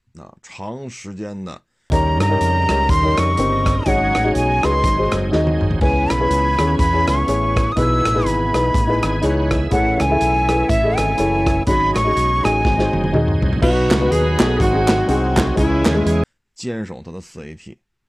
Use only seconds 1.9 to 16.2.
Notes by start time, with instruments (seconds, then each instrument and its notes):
1.91 fingered electric bass D#2, tonewheel organ C#3 G3 D#4 A#4, grand piano D#3 D#4 G4 A#4 C#5, flute A#5, kick, closed hi-hat
2.20 fingered electric bass G2, flute A#5, cross-stick, closed hi-hat
2.29 grand piano D#4 G4 A#4 C#5
2.41 fingered electric bass F2, closed hi-hat
2.69 fingered electric bass C#2, grand piano D#4 G4 A#4 C#5, cross-stick, closed hi-hat
2.89 fingered electric bass D#2, flute C6, kick, closed hi-hat
3.03 grand piano D#4 G4 A#4 C#5
3.17 fingered electric bass F2, flute C#6, cross-stick, closed hi-hat
3.37 fingered electric bass G1, grand piano C4 D#4 G4 A#4, closed hi-hat
3.66 kick, cross-stick, closed hi-hat
3.86 fingered electric bass G#1, grand piano G#2 D#4 F#4 G#4 C#5, tonewheel organ F#3 C#4 D#4 G#4, flute F#5, kick, closed hi-hat
4.15 fingered electric bass A1, cross-stick, closed hi-hat
4.24 grand piano D#4 F#4 G#4 C#5
4.35 fingered electric bass B1, flute G#5, closed hi-hat
4.63 fingered electric bass C#2, grand piano D#4 F#4 G#4 B4, flute C6, cross-stick, closed hi-hat
4.84 fingered electric bass G#1, grand piano G#2, tonewheel organ F#3 C4 D#4 G#4, kick, closed hi-hat
4.97 grand piano D#4 F#4 G#4 C5
5.12 fingered electric bass F#1, cross-stick, closed hi-hat
5.32 fingered electric bass D#2, grand piano D#4 F#4 G#4 D#5, snare
5.47 high tom
5.61 fingered electric bass G#1, mid tom
5.71 floor tom
5.81 fingered electric bass C#2, grand piano C#3 C#4 E4 G#4 B4, tonewheel organ E3 B3 C#4 G#4, flute G#5, kick, splash
6.10 fingered electric bass B1, flute B5, cross-stick, closed hi-hat
6.20 grand piano C#4 E4 G#4 B4
6.30 fingered electric bass C#2, closed hi-hat
6.58 fingered electric bass D#2, grand piano C#4 E4 G#4 C#5, cross-stick, closed hi-hat
6.79 fingered electric bass E2, flute B5, kick, closed hi-hat
6.93 grand piano C#4 E4 G#4 C#5
7.07 fingered electric bass C#2, flute C#6, cross-stick, closed hi-hat
7.27 fingered electric bass A1, grand piano C#4 E4 G#4 C#5, closed hi-hat
7.56 kick, cross-stick, closed hi-hat
7.72 flute D#6
7.76 fingered electric bass B1, grand piano B2 D#4 E4 G#4 B4, tonewheel organ E3 B3 F#4, flute E6, kick, closed hi-hat
7.82 tonewheel organ G#4
8.05 fingered electric bass A1, cross-stick, closed hi-hat
8.14 grand piano D#4 E4 G#4 B4
8.25 fingered electric bass G#1, flute B5, closed hi-hat
8.53 fingered electric bass B1, grand piano D#4 E4 G#4 B4, cross-stick, closed hi-hat
8.74 fingered electric bass A1, kick, closed hi-hat
8.87 grand piano D#4 E4 G#4 B4
9.03 fingered electric bass G#1, tonewheel organ G#5, cross-stick, closed hi-hat
9.22 fingered electric bass C#2, grand piano D#4 E4 G#4 C#5, tonewheel organ F#5, closed hi-hat
9.51 tonewheel organ E5, kick, cross-stick, closed hi-hat
9.70 fingered electric bass A1, grand piano A2 E4 G#4 A4 C#5, tonewheel organ E3 A3 C#4 E4, flute F#5, kick, closed hi-hat
10.00 fingered electric bass C#2, flute G#5, cross-stick, closed hi-hat
10.09 grand piano E4 G#4 A4 E5
10.21 fingered electric bass B1, closed hi-hat
10.48 grand piano E4 G#4 A4 B4, cross-stick, closed hi-hat
10.69 fingered electric bass A1, flute E5, kick, closed hi-hat
10.83 grand piano E4 G#4 A4 D#5
10.97 fingered electric bass G#1, flute G#5, cross-stick, closed hi-hat
11.18 fingered electric bass F#1, grand piano E4 G#4 A4 C#5, closed hi-hat
11.47 kick, cross-stick, closed hi-hat
11.67 fingered electric bass G#1, grand piano G#2 D#4 F#4 G#4 C#5, tonewheel organ F#3 C#4 D#4 F#4, flute B5, kick, closed hi-hat
11.73 tonewheel organ G#4
11.95 fingered electric bass A1, flute C#6, cross-stick, closed hi-hat
12.05 grand piano D#4 F#4 G#4 D#5
12.16 fingered electric bass B1, closed hi-hat
12.43 fingered electric bass A1, grand piano D#4 F#4 G#4 D#5, flute G#5, cross-stick, closed hi-hat
12.65 fingered electric bass G#1, grand piano G#2, tonewheel organ F#3 C4 D#4 G#4, kick, snare
12.78 grand piano D#4 F#4 G#4 C5, snare
12.93 fingered electric bass F#1, high tom
13.04 high tom
13.13 fingered electric bass D#2, grand piano D#4 F#4 G#4 D#5, mid tom
13.28 mid tom
13.42 fingered electric bass C2, floor tom
13.53 floor tom
13.62 fingered electric bass B1, grand piano B2 B3 D#4 F#4 B4, tonewheel organ F#3 B3 D4 B4, saxophone section B3 D#4 F#4, kick, crash
13.68 tonewheel organ D#4
13.90 fingered electric bass C#2, snare, clap, closed hi-hat
14.00 grand piano B3 D#4 F#4 B4
14.11 fingered electric bass D#2, saxophone section B3 D#4 G#4, closed hi-hat
14.38 fingered electric bass B1, grand piano B3 D#4 F#4 A4, snare, clap, closed hi-hat
14.60 fingered electric bass G#1, grand piano G#2, tonewheel organ F#3 C4 D#4 G#4, saxophone section C4 D#4 F#4, kick, closed hi-hat
14.73 grand piano C4 D#4 F#4 G#4
14.88 snare, clap, closed hi-hat
15.08 fingered electric bass C2, grand piano C4 D#4 F#4 G#4, saxophone section C4 D#4 F#4, closed hi-hat
15.37 kick, snare, clap, closed hi-hat
15.56 fingered electric bass C#2, grand piano C#3 G#3 C#4 E4 G#4, tonewheel organ E3 G#3 C#4 G#4, saxophone section G#3 C#4 E4, kick, closed hi-hat
15.85 fingered electric bass D#2, snare, clap, closed hi-hat
15.95 grand piano G#3 C#4 E4 G#4
16.06 fingered electric bass E2, saxophone section C#4 E4 G#4, closed hi-hat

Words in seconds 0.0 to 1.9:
啊，长时间的